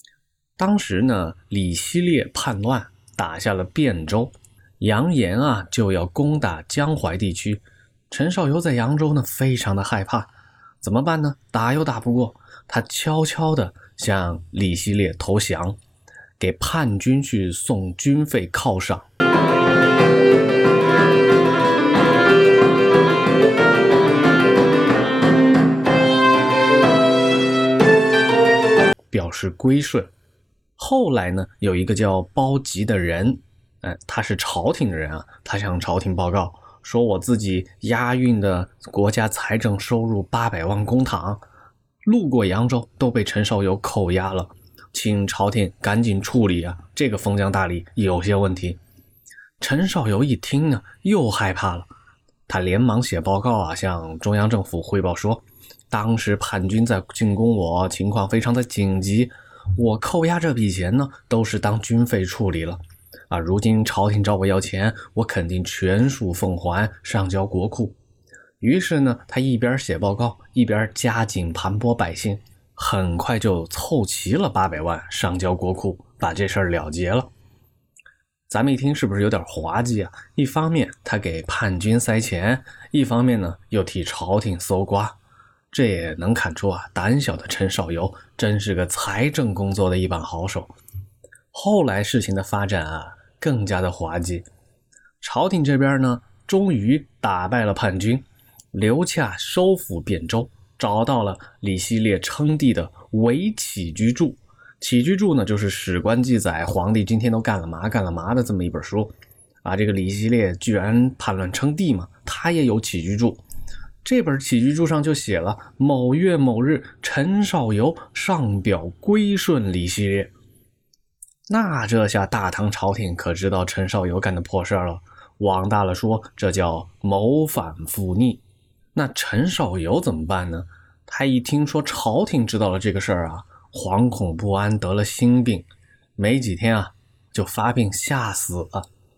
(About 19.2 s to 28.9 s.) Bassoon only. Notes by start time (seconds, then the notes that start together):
Already playing: F2
19.35 E2
19.52 F2
19.84 F2
20.00 G2
20.17 G2
20.34 A2
20.50 G2
20.83 E2
20.99 G2
21.06 A2
21.13 G2
21.32 F2
21.49 E2
21.60 E2
21.79 D2
21.95 E2
22.04 E2
22.44 G2
22.62 F2
22.78 G2
22.94 E2
23.09 F2
23.27 G2
23.42 A2
23.59 A#2
23.93 E2
24.26 F2
24.43 G2
24.85 D2
24.90 C2
25.86 C3
26.52 C3
26.69 D3
26.84 E3
27.82 A3
27.99 A3
28.31 A#3
28.48 A#3
28.63 A3
28.79 G3